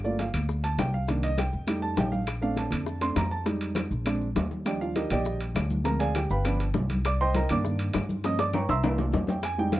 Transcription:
Already playing: upright bass G1
0.04 grand piano A3 A#3 F4 D5, high bongo, high conga, maracas
0.19 grand piano F5, high bongo, high conga, high timbale, low timbale, maracas
0.34 upright bass D2, high bongo, high conga, low conga, high timbale, claves, maracas
0.49 high bongo, high conga, maracas
0.64 grand piano A5, high bongo, high conga, high timbale, maracas
0.78 upright bass C2, grand piano G5, high bongo, low bongo, high conga, high timbale, low timbale, claves, maracas
0.93 grand piano F5, high conga, maracas
1.08 grand piano D#3 A#3 D4, high bongo, high timbale, maracas
1.23 grand piano D#5, high conga, high timbale, maracas
1.38 grand piano G5, high bongo, high conga, high timbale, low timbale, claves, maracas
1.52 upright bass F2, high bongo, maracas
1.67 grand piano G3 A3 D#4, high bongo, high conga, high timbale, claves, maracas
1.82 grand piano A5, high bongo, high conga, maracas
1.97 upright bass A#1, grand piano G5, high bongo, low bongo, high conga, high timbale, low timbale, maracas
2.12 grand piano F5, high bongo, high conga, maracas
2.27 high bongo, high conga, high timbale, claves, maracas
2.41 grand piano A3 C4 D4 F5, high bongo, high conga, maracas
2.56 grand piano A5, high bongo, high conga, high timbale, low timbale, maracas
2.71 upright bass F2, high bongo, high conga, low conga, high timbale, claves, maracas
2.86 high bongo, high conga, maracas
3.01 grand piano A3 C4 D4 C6, high bongo, high conga, high timbale, maracas
3.16 upright bass F2, grand piano A#5, high bongo, low bongo, high conga, high timbale, low timbale, claves, maracas
3.31 grand piano A5, high conga, maracas
3.46 grand piano G3 G#3 D#4, high bongo, high conga, high timbale, maracas
3.61 high conga, high timbale, maracas
3.75 high bongo, high conga, high timbale, low timbale, claves, maracas
3.91 upright bass A#1, high bongo, high conga, maracas
4.05 grand piano G#3 C4 D4, high bongo, high timbale, claves, maracas
4.21 high bongo, high conga, maracas
4.35 upright bass D#2, high bongo, low bongo, high conga, high timbale, low timbale, maracas
4.51 high bongo, high conga, maracas
4.65 grand piano F3 G3 D4 G4 D5 D#5 G5, high bongo, high conga, high timbale, claves, maracas
4.81 grand piano F4 F5, high conga, maracas
4.95 grand piano D#4 G4 A#4 D#5, high bongo, high conga, high timbale, maracas
5.10 upright bass A#1, grand piano G4 D5 D#5 G5, high conga, low conga, high timbale, claves, maracas
5.25 high bongo, high conga, maracas
5.40 high conga, high timbale, maracas
5.55 upright bass D2, high bongo, low bongo, high conga, high timbale, low timbale, claves, maracas
5.70 high conga, maracas
5.84 grand piano F3 G#3 C4 A#4 A#5, high bongo, high conga, high timbale, maracas
6.00 grand piano G#4 D5 F5 G#5, high bongo, high conga, high timbale, maracas
6.15 grand piano G4 G5, high bongo, high conga, high timbale, claves, maracas
6.30 upright bass G1, grand piano B4 F5 G5 B5, high conga, maracas
6.45 grand piano F3 B3 D4, high bongo, high conga, high timbale, claves, maracas
6.60 high bongo, high conga, high timbale, maracas
6.74 upright bass C2, high bongo, low bongo, high conga, low timbale, maracas
6.89 high bongo, high conga, high timbale, maracas
7.05 grand piano D5 D6, high bongo, high timbale, claves, maracas
7.20 grand piano C5 D#5 G5 C6, high conga, maracas
7.34 grand piano A#4 D#5 G5 A#5, high bongo, high conga, high timbale, maracas
7.49 upright bass G2, grand piano D#3 A#3 D4 D5 D6, high conga, low conga, high timbale, claves, maracas
7.65 high bongo, high conga, low conga, maracas
7.79 high conga, high timbale, maracas
7.93 upright bass G2, high bongo, low bongo, high conga, high timbale, low timbale, claves, maracas
8.09 high conga, maracas
8.23 grand piano F3 A#3 C#4 D#5 D#6, high bongo, high conga, high timbale, maracas
8.39 grand piano D5 D6, high bongo, high timbale, maracas
8.53 grand piano C#5 G5 A#5 C#6, low bongo, high conga, high timbale, claves, maracas
8.68 upright bass C2, grand piano E5 A#5 C6 E6, low bongo, high conga, high timbale, maracas
8.84 grand piano E3 A#3 D4, low bongo, high timbale, claves, maracas
8.98 low bongo, high conga, low timbale, maracas
9.12 upright bass F2, low bongo, high conga, low timbale, maracas
9.27 grand piano G5, low bongo, high conga, low timbale, maracas
9.42 grand piano G#5, high bongo, high conga, high timbale, claves, maracas
9.58 grand piano G3 G#3 D#4 G5, high conga, maracas
9.72 grand piano F5, high bongo, high conga, high timbale, maracas

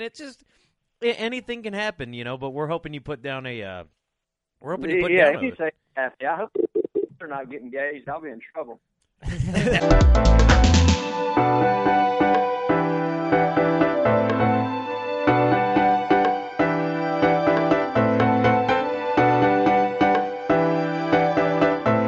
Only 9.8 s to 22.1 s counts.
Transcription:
Already playing: string section E4 D5 G5
9.90 fm bass E1, grand piano D4 G4 B4 E5, closed hi-hat
10.00 string section C4, kick, closed hi-hat
10.15 grand piano A2 C4 A4 B4 E5, closed hi-hat
10.25 fm bass A1, open hi-hat
10.39 cross-stick, open hi-hat
10.45 string section B4 A5
10.50 grand piano A2 C4 A4 B4 F#5, kick, snare, clap, closed hi-hat
10.64 fm bass E2, snare, closed hi-hat
10.74 snare, open hi-hat
10.88 snare, closed hi-hat
10.98 string section D4
11.37 grand piano B2 D4 A4 B4 F#5
11.61 grand piano G3 D4 G4 B4 F#5
11.72 string section F#5
11.86 grand piano G3 D4 G4 B4 F#5
12.16 string section G5
12.20 grand piano G3 D4 G4 B4 F#5
12.35 cross-stick
12.69 grand piano E3 D4 G4 B4 E5, string section E4
13.25 string section D5
13.32 grand piano E3 D4 G4 B4 F#5
13.56 grand piano E3 D4 G4 B4 E5
13.81 grand piano D4 G4 B4 E5
13.91 string section C4
14.05 grand piano A2 C4 A4 B4 E5
14.30 cross-stick
14.36 string section B4 A5
14.40 grand piano A2 C4 A4 B4 F#5
14.89 string section D4
15.27 grand piano B2 D4 A4 B4 F#5
15.51 grand piano G3 D4 G4 B4 F#5
15.62 string section F#5
15.76 grand piano G3 D4 G4 B4 F#5
16.06 string section G5
16.10 grand piano G3 D4 G4 B4 F#5
16.25 cross-stick
16.59 grand piano E3 D4 G4 B4 E5, string section E4
16.77 string section D5
17.22 grand piano E3 D4 G4 B4 F#5
17.47 grand piano E3 D4 G4 B4 E5
17.57 cross-stick
17.71 grand piano D4 G4 B4 E5
17.81 string section C4
17.95 grand piano A2 C4 A4 B4 E5, string section B4
18.20 grand piano A2 C4 A4 B4 F#5, cross-stick
18.26 string section A5
18.44 grand piano A2 C4 A4 B4 F#5
18.68 grand piano C4 A4 B4 G5
18.79 string section D4
19.17 grand piano B2 D4 A4 B4 F#5
19.42 grand piano G3 D4 G4 B4 F#5
19.52 string section F#5
19.66 grand piano G3 D4 G4 B4 F#5
19.97 grand piano G3 F#5, string section G5
20.01 grand piano D4 G4 B4
20.15 cross-stick
20.50 grand piano E3 D4 G4 B4 E5, string section E4
20.77 string section D5
21.12 grand piano E3 D4 G4 B4 F#5
21.37 grand piano E3 D4 G4 B4 E5
21.61 grand piano D4 G4 B4 E5
21.71 string section C4
21.84 grand piano A2 C4 A4 B4 E5, string section B4

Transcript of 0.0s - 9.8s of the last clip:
it's just a- anything can happen, you know. But we're hoping you put down a. Uh, we're hoping you put yeah, down if a, you say happy, I hope they're not getting engaged. I'll be in trouble.